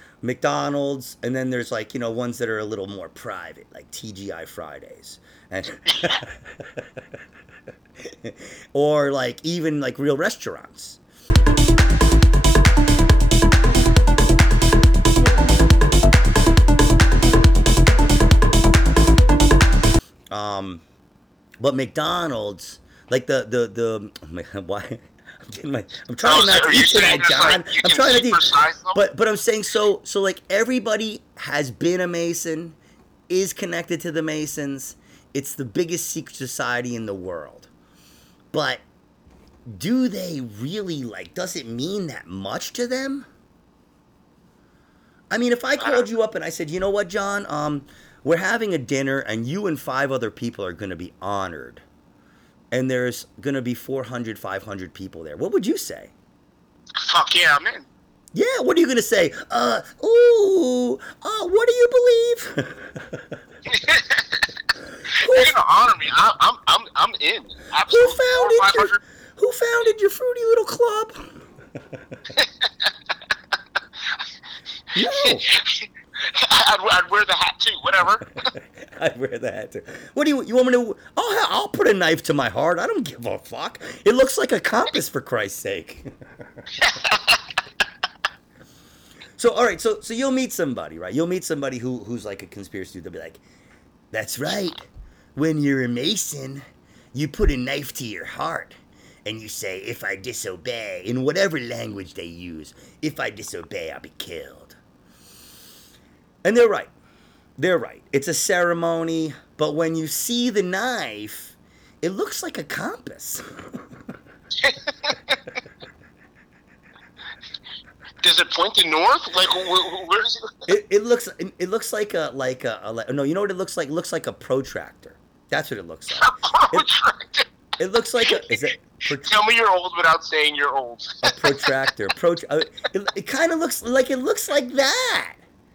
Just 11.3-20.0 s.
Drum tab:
HH |xxoxxxoxxxoxxxox|xxoxxxoxxxoxxxox|xxoxxxoxxxoxxxox|xxoxxxoxxxoxxxox|
CP |----x-------x---|----x-------x---|----x-------x---|----x-------x---|
SD |-r--r-r--r-r--r-|r--r-r--r-r--r-r|--r-r--r-r--r-r-|r-r--r-r--r-r--r|
BD |o---o---o---o---|o---o---o---o---|o---o---o---o---|o---o---o---o---|

HH |xxoxxxoxxxoxxxox|
CP |----x-------x---|
SD |-r--r-r--r-r--r-|
BD |o---o---o---o---|